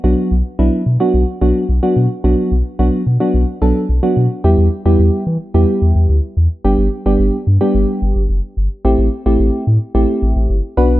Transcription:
<<
  \new Staff \with { instrumentName = "FM electric piano" } { \time 4/4 \key e \minor \tempo 4 = 109 <fis b d' fis'>8 r8 <fis b d' e'>8 r16 <fis b d' fis'>8 r16 <fis b d' fis'>8 r16 <fis b d' fis'>8 r16 | <fis b d' fis'>8 r8 <fis b d' fis'>8 r16 <fis b d' fis'>8 r16 <fis b d' a'>8 r16 <fis b d' fis'>8 r16 | <g b e' g'>8 r16 <g b e' g'>8. r8 <g b e' g'>4 r4 | <g b d' g'>8 r16 <g b d' g'>8 r8 <g b d' g'>4 r4 r16 |
<a c' e' g'>8 r16 <a c' e' g'>8. r8 <a c' e' g'>4 r8 <b d' fis' b'>8 | }
  \new Staff \with { instrumentName = "Analog synth bass" } { \clef bass \time 4/4 \key e \minor b,,16 r16 b,,16 r16 b,,16 r16 b,16 r16 b,,16 r16 b,,16 r16 b,,16 r16 b,16 r16 | b,,16 r16 b,,16 r16 b,,16 r16 b,16 r16 b,,16 r16 b,,16 r16 b,,16 r16 b,16 r16 | e,16 e,16 r16 e,16 e,16 r16 e16 r16 e,16 r16 e,16 e,16 d,16 r16 e,16 r16 | g,,16 g,,16 r16 g,,16 g,,16 r16 g,16 r16 g,,16 r16 g,,16 g,,16 fis,,16 r16 g,,16 r16 |
a,,16 a,,16 r16 a,,16 a,,16 r16 a,16 r16 a,,16 r16 a,,16 a,,16 g,,16 r16 b,,8 | }
>>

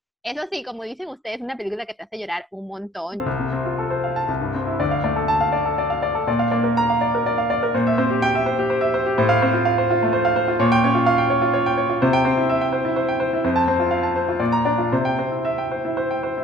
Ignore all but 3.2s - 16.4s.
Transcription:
<<
  \new Staff \with { instrumentName = "Grand piano" } { \time 3/4 \key f \major \tempo 4 = 124 << { r4. r16 a''16 r8. e'16 | r4 a''8 r4. | r4 bes''8 r4. | r4 g''8 r4. |
r16 f''8 r2 r16 | r16 g''8 r2 r16 | r16 g''8 r2 r16 | r16 a''8 r4. bes''8 r16 |
r16 g''8 r2 r16 | } \\ { r2. | d''16 f''16 d''16 a'8 f''16 d''16 a'16 d''16 f''16 d''16 a'16 | d''16 f''16 d''16 bes'8 f''16 d''16 bes'16 d''16 f''16 d''16 bes'16 | c''16 e''16 c''16 g'8 e''16 c''16 g'16 c''16 e''16 c''16 g'16 |
c''8 c''16 f'16 f''16 c''16 f'16 a16 c''16 f''16 c''16 f'16 | des''8 des''16 f'16 f''16 g''16 des''16 f'16 des''16 g''16 des''16 f'16 | c''8 c''16 e'16 e''16 g''16 c''16 e'16 c''16 g''16 c''16 e'16 | c''8 c''16 f'16 f''16 a''16 c''16 f'16 d''8 d''16 f'16 |
c''8 c''16 e'16 e''16 g''16 c''16 e'16 c''16 g''16 c''16 e'16 | } >> }
  \new Staff \with { instrumentName = "Grand piano" } { \time 3/4 \key f \major c,16 c16 c'16 f'16 a'16 c''16 f''8 c,16 g,16 c'8 | d,8 a8 r2 | bes,8 bes8 r2 | bes,8 c'8 r2 |
a,8 c'8 r2 | bes,8 des'8 r2 | c8 c'8 r2 | f,8 c'8 r4 bes,8 d'8 |
c8 c'8 r2 | }
>>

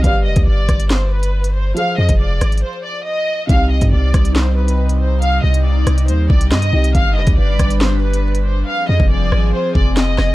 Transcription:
<<
  \new Staff \with { instrumentName = "Violin section" } { \time 4/4 \key c \minor \tempo 4 = 139 f''8 ees''8 d''4 c''8 b'4 c''8 | f''8 ees''8 d''4 c''8 d''8 ees''4 | f''8 ees''8 d''4 c''8 b'4 c''8 | f''8 ees''8 d''4 c''8 d''8 ees''4 |
f''8 ees''8 d''4 c''8 b'4 c''8 | f''8 ees''8 d''4 c''8 d''8 ees''4 | }
  \new Staff \with { instrumentName = "Grand piano" } { \time 4/4 \key c \minor <g g' b' d''>1 | <f f' aes' c''>1 | <c c' ees' g'>1~ | <c c' ees' g'>2.~ <c c' ees' g'>8 <c c' ees' g'>8 |
r1 | r1 | }
  \new Staff \with { instrumentName = "Analog synth pad" } { \time 4/4 \key c \minor r1 | r1 | <c g ees'>1~ | <c g ees'>1 |
<d' b'>1 | <f c' aes'>1 | }
  \new Staff \with { instrumentName = "808-style bass" } { \clef bass \time 4/4 \key c \minor g,,8 f,,16 d,16 g,,8 g,,2~ g,,8 | r8 f,16 f,,8. aes,,8 r2 | c,8. g,16 c,8 c,2~ c,8~ | c,8 c,4 c,8 ees,8 c,8 g,8 c,8 |
g,,8 f,,16 d,16 g,,8 g,,2~ g,,8 | r8 f,16 f,,8. aes,,8 r8 f,,4 f,,8 | }
  \new DrumStaff \with { instrumentName = "Drums" } \drummode { \time 4/4 <hh bd>8. <hh bd>16 r8 <hh bd ss>16 hh16 <hc sn>8. hh16 r16 hh8. | hh8. <hh bd>16 r8 <hh ss>16 hh32 hh32 r4 r4 | <hh bd>8. <hh bd>16 r8 <hh bd ss>16 hh16 <hc sn>8. hh16 r16 hh8. | hh8. hh16 r8 <hh ss>16 hh16 hh8 bd16 hh16 <hc sn>16 hh8 hh16 |
<hh bd>8. <hh bd>16 r8 <hh bd ss>16 hh16 <hc sn>8. hh16 r16 hh8. | r8. bd16 r8 ss8 r8 bd8 <hc sn>8 <ss sn>8 | }
>>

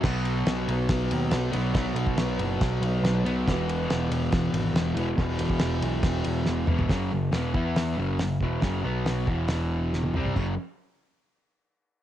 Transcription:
<<
  \new Staff \with { instrumentName = "Distorted electric guitar" } { \clef bass \time 4/4 \key e \lydian \tempo 4 = 140 <b, fis b>2.~ <b, fis b>8 <b, fis b>8 | <b, fis b>2.~ <b, fis b>8 <b, fis b>8 | <e, b, e>2.~ <e, b, e>8 <e, b, e>8 | <e, b, e>2.~ <e, b, e>8 <e, b, e>8 |
<fis, cis fis>8 <fis, cis>8 <e, b, e>8 <e b e'>4 <fis, cis fis>8 <fis, cis>8 <e, b, e>8 | <fis, cis fis>8 <b, fis b>4 <e, b, e>2 <c g c'>8 | <fis, cis fis>8 r2. r8 | }
  \new Staff \with { instrumentName = "Picked electric bass" } { \clef bass \time 4/4 \key e \lydian b,,4 b,,8 b,,8 b,,8 dis,8 b,,8 b,,8 | b,,8 b,,8 b,,8 fis,,8 b,,8 b,,8 b,,4 | e,,4 e,,8 e,,8 e,,8 gis,,8 e,,8 e,,8 | e,,8 e,,8 e,,8 b,,8 e,,8 e,,8 e,,4 |
fis,,8 fis,,8 e,,8 e,4 fis,,8 fis,,8 e,,8 | fis,,8 b,,4 e,,2 c,8 | fis,,8 r2. r8 | }
  \new DrumStaff \with { instrumentName = "Drums" } \drummode { \time 4/4 <cymc bd sn>8 cymr8 <cymr sn>8 cymr8 <bd cymr sn>8 cymr8 <cymr sn>8 cymr8 | <bd cymr sn>8 cymr16 bd16 <cymr sn>8 cymr8 <bd cymr sn>8 cymr8 <cymr sn>8 cymr8 | <bd cymr sn>8 cymr8 <cymr sn>8 cymr8 <bd cymr sn>8 cymr8 <cymr sn>8 cymr8 | <bd cymr sn>8 cymr16 bd16 <cymr sn>8 cymr8 <bd cymr sn>8 cymr8 sn8 toml16 tomfh16 |
<hho bd sn>4 <hho sn>8 bd8 <hho sn>4 <hho sn>8 bd8 | <hho bd sn>4 <hho sn>8 bd8 <hho sn>4 sn16 tommh16 toml16 tomfh16 | <cymc bd>4 r4 r4 r4 | }
>>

